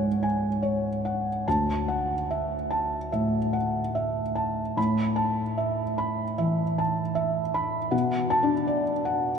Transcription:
Already playing: C#2 G#2 C#5 F#5 G#5
0.23 G#5
0.62 C#5
1.05 F#5
1.48 D2 A5
1.88 F#5
2.31 E5
2.71 A5
3.12 A2 E5
3.53 F#5
3.95 E5
4.35 A5
4.77 A2 B5
5.16 A5
5.58 E5
5.98 B5
6.38 E3 E5
6.78 A5
7.15 E5
7.54 B5
7.91 B2 F#5
8.30 A5
8.43 D4
8.67 D5
9.05 F#5

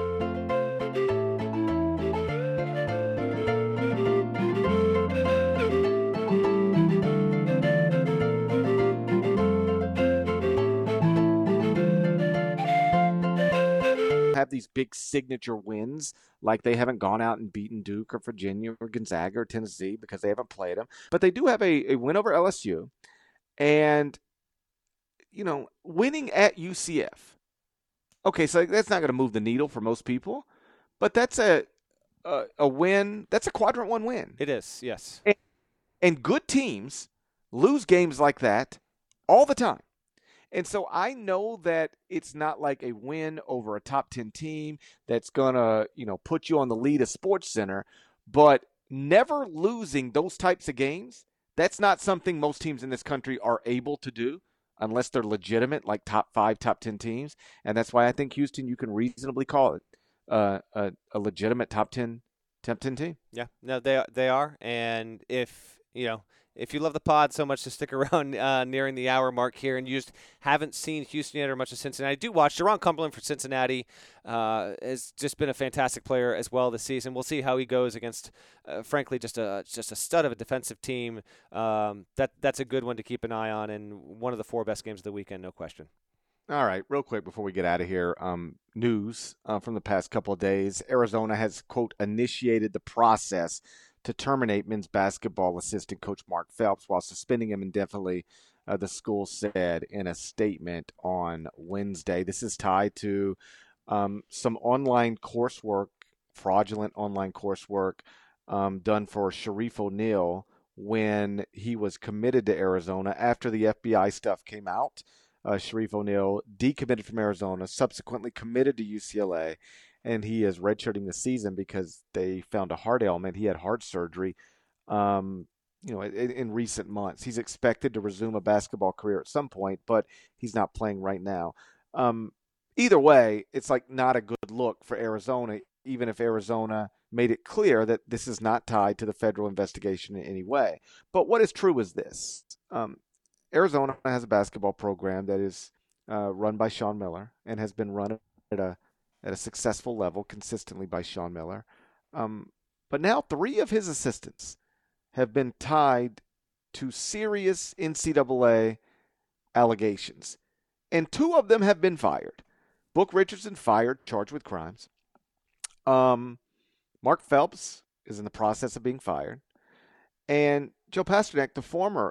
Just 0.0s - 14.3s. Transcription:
Already playing: F2 A4 C5 F5
0.20 A3 C4 F4 A4 C5 F5
0.35 C5 F5
0.49 C3 A4 C5 F5
0.79 A3 C4 F4 A4 C5 F5
0.93 G4 C5 F5
1.08 A2 E4 A4 C#5 E5 A5
1.38 A3 C#4 E4 A4 E5 A5
1.53 E4 A4 A5
1.67 E2 E4 A4 C#5 E5 A5
1.97 A3 C#4 E4 G4 A4 E5 A5
2.13 E4 A4 A5
2.27 D3 A4 C5 D5 F5
2.57 A3 D4 F4 A4 D5 F5
2.66 F5
2.73 D5 F5
2.87 A2 D4 A4 C5 D5 F5
3.17 A3 C4 D4 F4 A4 A#4 D5 F5
3.31 A#3 D5 F5
3.35 A4
3.47 A#2 A#4 D5 F5
3.76 C4 A#4 D5 F5
3.81 A#4
3.90 A3 D5 F5
3.96 G4
4.05 A#3 D4 F4 A#4 D5 F5
4.34 G3 A#4 D5 F5
4.39 F4
4.48 A3 D5 F5
4.54 G4
4.63 F2 A3 A4 C5 F5
4.68 A4
4.94 A4 C5 F5
5.07 C4 D4 C5 D5 F5
5.12 C5
5.24 A3 C4 F4 A4 C5 F5
5.54 A3 A4 C5 F5
5.69 C#4 G4 C5 F5
5.83 A2 E4 A4 C#5 E5 A5
6.13 A3 E4 A4 E5 A5
6.28 G3 E4 G4 A4 A5
6.43 A3 C#4 E4 A4 C#5 E5 A5
6.73 E3 E4 A4 E5 A5
6.89 G3 E4 G4 A4 A5
7.02 D3 A3 A4 D5 F5
7.31 A4 D5 F5
7.46 C4 C5 D5 F5
7.62 A3 D4 F4 A4 D5 F5
7.91 C4 A4 C5 D5 F5
8.05 A#3 A4 D5 F5
8.20 A#2 A#4 D5 F5
8.48 C4 A#4 D5 F5
8.64 A3 G4 D5 F5
8.78 A#3 D4 F4 A#4 D5 F5
9.07 G3 F4 A#4 D5 F5
9.22 A3 G4 D5 F5
9.37 F2 A3 A4 C5 F5
9.67 A4 C5 F5
9.81 C5 F5
9.96 A3 C4 F4 A4 C5 F5
10.26 A3 A4 C5 F5
10.41 C#4 G4 C5 F5
10.57 A2 E4 A4 C#5 E5 A5
10.86 A3 E4 A4 E5 A5
11.01 E3 E4 A4 A5
11.16 A3 C#4 E4 A4 C#5 E5 A5
11.46 G3 E4 G4 A4 E5 A5
11.60 A3 E4 A4 A5
11.75 D3 F4 A4 C5 D5 F5
12.03 A4 D5 F5
12.18 D4 D5 F5
12.34 A3 D4 F4 A4 D5 F5
12.57 G5
12.63 A4 D5 F5
12.78 D5 F5
12.93 F3 A4 C5 F5
13.22 C4 A4 C5 F5
13.37 C5 D5 F5
13.51 F3 A4 C5 F5
13.80 C4 A4 C5 F5
13.95 A4 C5 F5
14.10 D3 A4 D5 F5

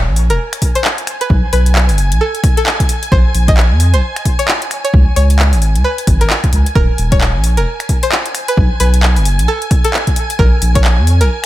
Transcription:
Already playing: G#5
0.07 A#1
0.16 open hi-hat
0.30 D#1 A#4, closed hi-hat
0.53 finger snap, closed hi-hat
0.62 kick, open hi-hat
0.75 C5, closed hi-hat
0.85 clap
0.98 closed hi-hat
1.07 finger snap, open hi-hat
1.21 B4, closed hi-hat
1.30 B1, kick
1.53 B1 B4, open hi-hat
1.66 closed hi-hat
1.75 clap
1.89 F#1, open hi-hat
1.98 open hi-hat
2.12 B1, closed hi-hat
2.21 A4
2.35 closed hi-hat
2.44 finger snap, kick, open hi-hat
2.57 A4, closed hi-hat
2.66 clap
2.80 kick, closed hi-hat
2.89 open hi-hat
3.03 closed hi-hat
3.12 A#1 C5, kick
3.35 A#1, open hi-hat
3.48 D#5, kick, closed hi-hat
3.57 clap
3.71 F2
3.80 open hi-hat
3.94 A#1 C5, closed hi-hat
4.16 finger snap, closed hi-hat
4.25 kick, open hi-hat
4.39 C#5, closed hi-hat
4.48 clap
4.62 closed hi-hat
4.71 finger snap, open hi-hat
4.84 C#5, closed hi-hat
4.94 C#2, kick
5.16 C#2 C#5, open hi-hat
5.30 closed hi-hat
5.39 clap
5.53 G#1, open hi-hat
5.62 open hi-hat
5.76 C#2, closed hi-hat
5.84 B4
5.98 closed hi-hat
6.07 G#1, finger snap, kick, open hi-hat
6.21 G#1 A#4, closed hi-hat
6.30 clap
6.44 finger snap, kick, closed hi-hat
6.53 C#2, open hi-hat
6.66 closed hi-hat
6.75 D#1 A#4 G#5, kick
6.98 D#1, open hi-hat
7.12 C#5, kick, closed hi-hat
7.21 clap
7.35 A#1
7.44 open hi-hat
7.57 D#1 A#4, closed hi-hat
7.80 finger snap, closed hi-hat
7.89 kick, open hi-hat
8.03 C5, closed hi-hat
8.12 clap
8.26 closed hi-hat
8.35 finger snap, open hi-hat
8.48 B4, closed hi-hat
8.57 B1, kick
8.80 B1 B4, open hi-hat
8.94 closed hi-hat
9.03 clap
9.16 F#1, open hi-hat
9.25 open hi-hat
9.39 B1, closed hi-hat
9.48 A4
9.62 closed hi-hat
9.71 finger snap, kick, open hi-hat
9.84 A4, closed hi-hat
9.94 clap
10.07 kick, closed hi-hat
10.16 open hi-hat
10.30 closed hi-hat
10.39 A#1 A#4, kick
10.62 A#1, open hi-hat
10.75 C#5, kick, closed hi-hat
10.84 clap
10.98 F2
11.07 open hi-hat
11.21 A#1 A#4, closed hi-hat

